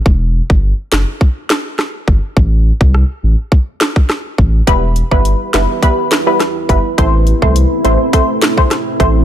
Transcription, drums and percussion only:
0.06 kick loud
0.50 kick medium
0.92 cross-stick medium
0.92 snare loud
1.21 kick loud
1.50 cross-stick loud
1.50 snare loud
1.79 cross-stick medium
1.79 snare medium
2.08 kick medium
2.37 kick loud
2.81 kick medium
2.94 cross-stick medium
3.52 kick loud
3.81 cross-stick medium
3.81 snare loud
3.96 kick medium
4.10 cross-stick medium
4.10 snare medium
4.38 kick medium
4.67 kick loud
4.67 closed hi-hat medium
4.96 closed hi-hat medium
5.11 kick medium
5.25 closed hi-hat medium
5.54 cross-stick medium
5.54 snare loud
5.54 closed hi-hat medium
5.83 kick loud
5.83 closed hi-hat medium
6.11 cross-stick medium
6.11 snare loud
6.11 closed hi-hat soft
6.40 cross-stick medium
6.40 snare medium
6.40 closed hi-hat medium
6.69 kick medium
6.69 closed hi-hat soft
6.98 kick loud
6.98 closed hi-hat medium
7.27 closed hi-hat medium
7.42 kick medium
7.56 closed hi-hat medium
7.85 closed hi-hat medium
8.13 kick medium
8.13 closed hi-hat medium
8.42 cross-stick medium
8.42 snare loud
8.42 closed hi-hat soft
8.58 kick medium
8.71 cross-stick medium
8.71 snare medium
8.71 closed hi-hat medium
9.00 kick medium
9.00 closed hi-hat soft

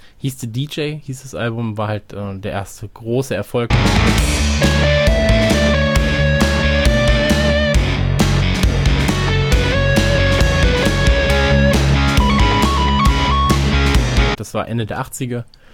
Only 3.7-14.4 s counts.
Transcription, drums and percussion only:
3.73 high tom medium
3.85 snare medium
3.96 mid tom medium
4.08 snare loud
4.18 kick loud
4.18 crash loud
4.18 crash medium
4.63 snare loud
4.63 crash medium
5.07 kick loud
5.07 crash medium
5.29 kick medium
5.41 snare soft
5.50 snare loud
5.50 crash medium
5.95 kick loud
5.95 crash medium
6.40 snare loud
6.40 crash medium
6.85 kick loud
6.85 crash medium
7.08 kick medium
7.29 snare loud
7.29 crash medium
7.74 kick loud
7.74 crash medium
8.19 snare loud
8.19 crash medium
8.54 snare soft
8.63 kick loud
8.63 crash medium
8.86 kick medium
8.99 snare soft
9.08 snare loud
9.08 crash medium
9.52 kick loud
9.52 crash medium
9.96 snare loud
9.96 crash medium
10.31 snare soft
10.41 kick loud
10.41 crash medium
10.63 kick medium
10.76 snare soft
10.85 snare loud
10.85 crash medium
11.07 kick loud
11.30 crash medium
11.73 snare loud
11.73 crash medium
12.07 snare soft
12.17 kick loud
12.17 crash medium
12.40 kick medium
12.62 snare loud
12.62 crash medium
13.05 kick loud
13.05 crash medium
13.49 snare loud
13.49 crash medium
13.85 snare soft
13.95 kick loud
13.95 crash medium
14.17 kick medium

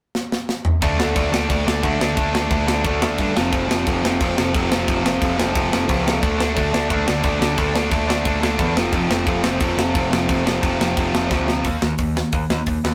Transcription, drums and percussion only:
0.15 snare medium
0.32 snare medium
0.49 snare medium
0.65 mid tom loud
0.82 kick loud
0.82 crash medium
1.00 snare loud
1.16 kick loud
1.16 crash medium
1.34 snare loud
1.50 kick loud
1.50 crash medium
1.68 snare loud
1.83 kick loud
1.83 crash medium
2.01 snare loud
2.17 kick loud
2.17 crash medium
2.35 snare loud
2.51 kick loud
2.51 crash medium
2.68 snare loud
2.84 kick loud
2.84 crash medium
3.02 snare loud
3.18 kick loud
3.18 crash medium
3.37 snare loud
3.52 kick loud
3.52 crash medium
3.71 snare loud
3.87 kick loud
3.87 crash medium
4.05 snare loud
4.20 kick loud
4.20 crash medium
4.38 snare loud
4.54 kick loud
4.54 crash medium
4.72 snare loud
4.88 kick loud
4.88 crash medium
5.06 snare loud
5.22 kick loud
5.22 crash medium
5.40 snare loud
5.55 kick loud
5.55 crash medium
5.73 snare loud
5.89 kick loud
5.89 crash medium
6.08 snare loud
6.23 kick loud
6.23 crash medium
6.40 snare loud
6.57 kick loud
6.57 crash medium
6.74 snare loud
6.90 kick loud
6.90 crash medium
7.08 snare loud
7.23 kick loud
7.23 crash medium
7.42 snare loud
7.58 kick loud
7.58 crash medium
7.76 snare loud
7.91 kick loud
7.91 crash medium
8.10 snare loud
8.25 kick loud
8.25 crash medium
8.43 snare loud
8.59 kick loud
8.59 crash medium
8.77 snare loud
8.92 kick loud
8.92 crash medium
9.11 snare loud
9.27 kick loud
9.27 crash medium
9.44 snare loud
9.60 kick loud
9.60 crash medium
9.79 snare loud
9.95 kick loud
9.95 crash medium
10.13 snare loud
10.29 kick loud
10.29 crash medium
10.47 snare loud
10.63 kick loud
10.63 crash medium
10.81 snare loud
10.97 kick loud
10.97 crash medium
11.15 snare loud
11.31 kick loud
11.31 snare medium
11.48 snare medium
11.64 kick loud
11.64 open hi-hat medium
11.82 snare loud
11.98 kick loud
11.98 open hi-hat medium
12.17 snare loud
12.32 kick loud
12.32 open hi-hat medium
12.50 snare loud
12.66 kick loud
12.66 open hi-hat medium
12.85 snare loud

